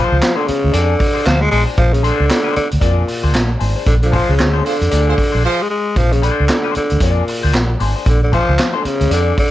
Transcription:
Already playing: F3 D4 G#4 C5
0.12 C#2
0.21 snare, clap, closed hi-hat
0.36 D3 D4 G#4 C5
0.46 C#3, muted clean electric guitar stroke, muted fingered electric bass stroke, closed hi-hat
0.62 D2, muted clean electric guitar stroke
0.72 F2 D3 D4 G#4 D5, closed hi-hat
1.00 kick, open hi-hat
1.14 D4 G#4 C5
1.25 D2 F3, muted clean electric guitar stroke, snare, clap, closed hi-hat
1.40 G#3, muted clean electric guitar stroke
1.51 A#1 G#3 D4 G#4 C5, open hi-hat
1.66 D4 G#4 C5
1.78 A#1 F3, kick, closed hi-hat
1.93 C#3, closed hi-hat
2.03 D3 D4 G#4 C5, closed hi-hat
2.20 C#2
2.29 muted clean electric guitar stroke, snare, clap, closed hi-hat
2.44 D4 G#4 C5
2.56 D3, muted fingered electric bass stroke, closed hi-hat
2.71 D2, muted clean electric guitar stroke, closed hi-hat
2.80 F2 A#2 D4 G#4 D5, kick, closed hi-hat
3.07 muted clean electric guitar stroke, open hi-hat
3.23 D2 D4 G#4 C5
3.34 A#1, muted clean electric guitar stroke, snare, clap, closed hi-hat
3.50 muted clean electric guitar stroke
3.59 G#1 D4 G#4 C5, open hi-hat
3.76 D4 G#4 C5
3.87 A#1 D3, kick, closed hi-hat
4.02 D3 F3, closed hi-hat
4.09 D3 D4 G#4
4.13 F3 C5, kick, open hi-hat
4.29 C#2 C#3
4.39 D2, snare, clap, closed hi-hat
4.53 D4 G#4 C5
4.64 D3 F4 G#4 C5, muted clean electric guitar stroke, open hi-hat
4.80 F2, muted clean electric guitar stroke, closed hi-hat
4.90 D2 D4 G#4 D5, closed hi-hat
5.08 F4 G#4 C5
5.18 muted clean electric guitar stroke, kick, open hi-hat
5.32 A#1 D4 G#4 C5
5.44 F3 F4 G#4 C5
5.62 G#3
5.70 G#3
5.96 A#1 F3, kick, closed hi-hat
6.12 C#3, closed hi-hat
6.22 D3 D4 G#4 C5, closed hi-hat
6.40 C#2
6.48 muted clean electric guitar stroke, snare, clap, closed hi-hat
6.64 D4 G#4 C5
6.75 D3, muted clean electric guitar stroke, muted fingered electric bass stroke, closed hi-hat
6.90 D2, muted clean electric guitar stroke, closed hi-hat
7.00 F2 A#2 D4 G#4 D5, kick, closed hi-hat
7.28 muted clean electric guitar stroke, open hi-hat
7.43 D2 D4 G#4 C5
7.54 A#1, muted clean electric guitar stroke, snare, clap, closed hi-hat
7.69 muted clean electric guitar stroke
7.80 G#1 D4 G#4 C5, open hi-hat
7.96 D4 G#4 C5
8.06 A#1 D3, kick, closed hi-hat
8.23 D3
8.32 F3 D4 G#4 C5, kick, closed hi-hat
8.49 C#2
8.58 muted clean electric guitar stroke, snare, clap, closed hi-hat
8.74 D3 D4 G#4 C5
8.84 C#3, muted clean electric guitar stroke, muted fingered electric bass stroke, closed hi-hat
9.00 D2, muted clean electric guitar stroke, closed hi-hat
9.10 F2 D3 D4 G#4 D5, closed hi-hat
9.37 D3, muted clean electric guitar stroke, kick, open hi-hat

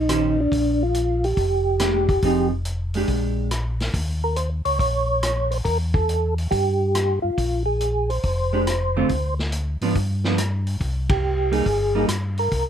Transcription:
Already playing: A#1 D#4
0.09 D#3 C#4 G4 C5, cross-stick, closed hi-hat
0.40 D4
0.51 A#1, kick, open hi-hat
0.83 F4
0.94 closed hi-hat
1.24 G4, open hi-hat
1.37 F1, kick, open hi-hat
1.79 G#3 D4 G4, cross-stick, snare, closed hi-hat
2.09 kick, open hi-hat
2.22 F1 F3 C4 D#4 G#4, kick, open hi-hat
2.65 closed hi-hat
2.94 G#3 D4 G4, open hi-hat
3.08 A#1, kick, open hi-hat
3.51 cross-stick, closed hi-hat
3.80 snare, open hi-hat
3.93 D#2, kick, open hi-hat
4.24 A#4
4.36 C5, closed hi-hat
4.65 C#2 C#5, open hi-hat
4.79 A#1 C#5, kick, open hi-hat
5.23 cross-stick, closed hi-hat
5.51 C5, open hi-hat
5.64 E2 A#4, kick, open hi-hat
5.94 A4, kick
6.09 closed hi-hat
6.38 open hi-hat
6.51 G2 G4, kick, open hi-hat
6.95 cross-stick, closed hi-hat
7.22 G2 F4
7.37 A#1, kick, open hi-hat
7.66 G#4
7.81 closed hi-hat
8.10 C5, open hi-hat
8.23 F1, kick, open hi-hat
8.53 G#3 D4 G4
8.67 cross-stick, closed hi-hat
8.96 D3 A3 C4 F4
9.09 D2, kick, open hi-hat
9.39 snare
9.52 closed hi-hat
9.81 G#2 F3 B3 D4, open hi-hat
9.95 G2, kick, open hi-hat
10.24 F3 B3 D4, snare
10.38 cross-stick, closed hi-hat
10.67 open hi-hat
10.80 C2, kick, open hi-hat
11.09 G4, kick, ride
11.51 G3 A#3 D#4 G#4, open hi-hat
11.66 G1, kick, open hi-hat
11.95 G3 A#3 D#4
12.08 G2, cross-stick, closed hi-hat
12.38 A#4, open hi-hat
12.51 C2, kick, open hi-hat

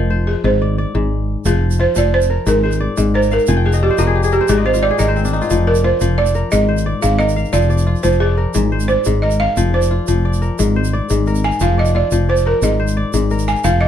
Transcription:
Already playing: F1 F3 G#4 A#4 D#5
0.10 C5
0.27 G#4
0.44 G#1 G#2 C5
0.62 D5
0.78 D5
0.94 G#1 G#2
1.45 F1 F3 G#4, shaker
1.71 shaker
1.79 F4 C5
1.96 F1 F3 D5, shaker
2.14 C5
2.21 shaker
2.30 A#4
2.46 G#1 G#2 A#4, shaker
2.63 G#4 C5
2.72 shaker
2.80 D5
2.97 G#1 G#2, shaker
3.14 A#4 C5
3.23 shaker
3.31 A#4 F5, shaker
3.39 shaker
3.47 F1 F3 G#5, shaker
3.57 G5
3.65 G#4 F5
3.72 D#5, shaker
3.83 G4 D5
3.90 C5
3.98 F1 F3 F4 A#4, shaker
4.07 G#4
4.15 G4
4.23 G#4, shaker
4.31 G4 A#4, shaker
4.41 C5
4.48 G#1 G#2 G#4 D5, shaker
4.58 D#5
4.65 C5 F5
4.74 F4, shaker
4.82 G4 D5
4.91 G#4
4.99 G#1 G#2 A#4 D#5, shaker
5.08 C5
5.16 C4, shaker
5.25 D4, shaker
5.33 D#4
5.42 F4, shaker
5.50 F1 F3, shaker
5.67 A#4 D5
5.75 shaker
5.84 F4 C5
6.01 F1 F3, shaker
6.18 D5
6.26 shaker
6.34 A#4, shaker
6.52 G#1 G#2 D#5, shaker
6.68 C5
6.77 shaker
6.86 D5
7.02 G#1 G#2 F5, shaker
7.19 A#4 D#5, shaker
7.29 shaker
7.36 F5, shaker
7.45 shaker
7.53 F1 F3 D5, shaker
7.70 D5, shaker
7.78 shaker
7.87 F4
7.95 shaker
8.03 F1 F3 C5, shaker
8.20 G#4 D5
8.37 A#4
8.54 G#1 G#2, shaker
8.72 C5
8.80 shaker
8.88 C5 D5
9.05 G#1 G#2, shaker
9.22 A#4 D#5
9.31 shaker
9.40 F5
9.57 F1 F3, shaker
9.74 C5 D5
9.82 shaker
9.91 F4
10.07 F1 F3, shaker
10.25 D5
10.33 shaker
10.42 A#4, shaker
10.59 G#1 G#2, shaker
10.76 C5
10.84 shaker
10.93 D5
11.10 G#1 G#2, shaker
11.27 A#4, shaker
11.35 shaker
11.44 F5 G#5
11.51 shaker
11.60 F1 F3 F5, shaker
11.78 D5 D#5
11.85 shaker
11.95 F4 D5
12.11 F1 F3, shaker
12.29 C5 D5
12.36 shaker
12.46 A#4
12.62 G#1 G#2 D#5, shaker
12.80 C5
12.88 shaker
12.97 D5
13.13 G#1 G#2, shaker
13.30 A#4, shaker
13.39 shaker
13.47 F5 G#5, shaker
13.56 shaker
13.64 F1 F3 F5, shaker
13.81 D5 D#5

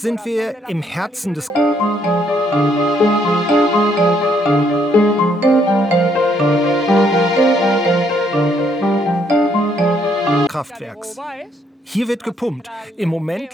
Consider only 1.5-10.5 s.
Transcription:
Already playing: C5 G5
1.55 D4 F4 G#4 D5 F5
1.80 G#3 G#4 C6
2.04 F3 G#4 D5 G#5
2.28 G#4 D5
2.52 D3 D4 G#4 F5
2.76 G#4 D5
3.00 G#3 G#4
3.24 F3 G#4 C6
3.49 D4 G#4 D5 F5
3.73 G#3 G#4 C6
3.97 F3 G#4 D5 G#5
4.21 G#4 D5
4.45 D3 D4 G#4 F5
4.70 G#4 D5
4.94 G#3 G#4
5.18 F3 C6
5.42 C4 F4 A#4 C5 D5
5.67 G3 A#4 G5
5.91 F3 A#4 C5 F5
6.15 A#4 C5
6.40 D3 D4 A#4 D5
6.64 A#4 C5
6.88 G3 G4 A#4
7.12 F3 A#4 G5
7.36 C4 A#4 C5 D5
7.61 G3 A#4 G5
7.85 F3 A#4 C5 F5
8.09 A#4 C5
8.33 D3 D4 A#4 D5
8.58 A#4 C5
8.82 G3 G4 A#4
9.06 F3 G5
9.30 D4 F4 G#4 D5 F5
9.54 G#3 G#4 C6
9.78 F3 G#4 D5 G#5
10.02 G#4 D5
10.27 D3 D4 G#4 F5

